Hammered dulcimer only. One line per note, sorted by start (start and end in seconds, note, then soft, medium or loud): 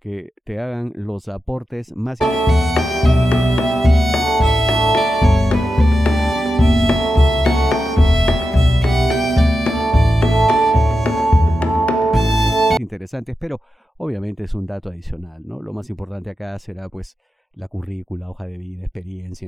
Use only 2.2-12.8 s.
2.23 2.39 A3 medium
2.23 2.39 C#4 medium
2.23 2.39 F#4 medium
2.23 2.40 A4 medium
2.77 3.31 G3 medium
2.77 2.94 B3 soft
2.77 2.95 E4 medium
2.77 2.95 G4 medium
3.32 3.58 G3 medium
3.32 3.49 B3 medium
3.32 3.49 E4 medium
3.32 3.50 G4 medium
3.59 3.90 G3 medium
3.59 3.76 B3 medium
3.59 3.76 E4 medium
3.59 3.76 G4 medium
4.14 4.67 F#3 medium
4.14 4.31 A3 medium
4.14 4.32 D4 medium
4.14 4.32 F#4 medium
4.69 4.94 F#3 medium
4.69 4.86 A3 medium
4.69 4.86 D4 medium
4.69 4.87 F#4 medium
4.95 5.28 F#3 medium
4.95 5.12 A3 medium
4.95 5.13 D4 medium
4.95 5.13 F#4 medium
5.52 6.06 G3 medium
5.52 5.69 B3 medium
5.52 5.69 D4 soft
5.52 5.69 G4 medium
6.07 6.32 G3 medium
6.07 6.24 B3 medium
6.07 6.24 D4 medium
6.07 6.25 G4 medium
6.33 6.65 G3 medium
6.33 6.50 B3 medium
6.33 6.50 D4 medium
6.33 6.51 G4 medium
6.90 7.44 F#3 medium
6.90 7.07 A3 medium
6.90 7.07 C#4 medium
6.90 7.07 F#4 medium
7.45 7.70 F#3 medium
7.45 7.62 A3 medium
7.45 7.62 C#4 medium
7.45 7.62 F#4 medium
7.71 8.03 F#3 medium
7.71 7.88 A3 medium
7.71 7.88 C#4 medium
7.71 7.89 F#4 medium
8.28 8.82 G3 medium
8.28 8.45 B3 soft
8.28 8.45 E4 medium
8.28 8.45 G4 medium
8.83 9.09 G3 medium
8.83 9.00 B3 medium
8.83 9.00 E4 medium
8.83 9.01 G4 medium
9.10 9.42 G3 medium
9.10 9.27 B3 medium
9.10 9.27 E4 medium
9.10 9.28 G4 medium
9.67 9.83 A3 medium
9.67 9.83 D4 medium
9.67 9.84 F#4 medium
9.67 9.84 A4 medium
10.22 10.39 A3 medium
10.22 10.39 D4 medium
10.22 10.39 F#4 medium
10.22 10.39 A4 medium
10.48 10.65 A3 medium
10.48 10.65 D4 medium
10.48 10.65 F#4 medium
10.48 10.66 A4 medium
11.04 11.21 A3 medium
11.04 11.21 C#4 medium
11.04 11.22 E4 medium
11.04 11.22 A4 medium
11.59 11.76 A3 medium
11.59 11.77 C#4 medium
11.59 11.77 E4 medium
11.59 11.77 A4 medium
11.87 12.03 A3 medium
11.87 12.03 C#4 medium
11.87 12.04 E4 medium
11.87 12.04 A4 medium
12.43 12.60 A3 medium
12.43 12.60 C#4 medium
12.43 12.61 E4 medium
12.43 12.61 A4 medium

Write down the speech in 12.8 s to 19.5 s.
interesantes, pero obviamente es un dato adicional, ¿no? Lo más importante acá será pues la currícula, hoja de vida, experiencia,